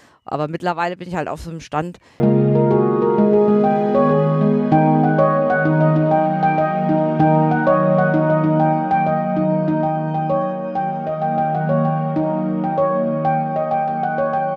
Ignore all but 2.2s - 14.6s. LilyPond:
<<
  \new Staff \with { instrumentName = "Handpan" } { \time 4/4 \key aes \dorian \tempo 4 = 97 << { r8 bes'16 aes'8 bes'8 aes'8 g''8. aes'8. r16 | g''8 ges''16 ees''8 ges''8 ees''8 g''8. ees''8. r16 | g''8 ges''16 ees''8 ges''8 ees''8 g''8. ees''8. r16 | r16 g''8 g''8. r8. ees''8 g''16 ges''8 g''8~ |
g''16 r8 g''8. r8. ees''8 g''16 ges''8 g''8 | } \\ { r8. ges'8 r16 aes8 aes8 r16 des''8 r16 aes8 | ees'8 r16 des''8 r16 ees'8 ees'8 r16 g''8 r16 ees'8 | ees'8 r16 des''8 r16 ees'8 ees'8 r16 g''8 r16 ees'8 | ees'8 r8 des''8 r16 g''8 r16 g''8 r16 des''8 r16 |
ees'8 r8 des''8 r16 g''8 r16 g''8 r16 des''8 r16 | } >> }
  \new Staff \with { instrumentName = "Handpan" } { \clef bass \time 4/4 \key aes \dorian aes1 | ees1 | ees1 | r1 |
r1 | }
  \new Staff \with { instrumentName = "Ambient pad" } { \clef bass \time 4/4 \key aes \dorian << { <ces' aes'>1 | <ges bes>1~ | <ges bes>1 | <ges bes>1~ |
<ges bes>1 | } \\ { ees1~ | ees1~ | ees1 | ees1~ |
ees1 | } >> }
>>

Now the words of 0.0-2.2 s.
aber mittlerweile bin ich halt auf so einem Stand,